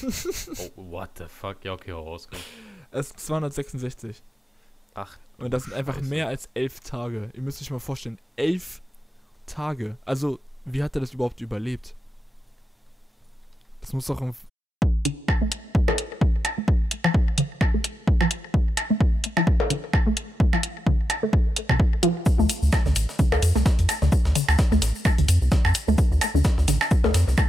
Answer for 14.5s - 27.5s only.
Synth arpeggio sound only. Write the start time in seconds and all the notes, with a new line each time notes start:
15.05 D3
15.42 A3
15.88 F3
16.21 D3
16.58 A3
17.04 F3
17.38 D3
17.74 A3
18.21 F3
18.54 D3
18.90 A3
19.37 F3
19.70 D3
20.07 A3
20.53 F3
20.87 D3
21.23 A3
21.70 C3
22.03 F3
22.39 A3
22.86 D3
23.19 D3
23.55 A3
24.02 D3
24.36 D3
24.72 A3
25.18 D3
25.52 D3
25.88 A3
26.35 D3
26.68 D3
27.04 A3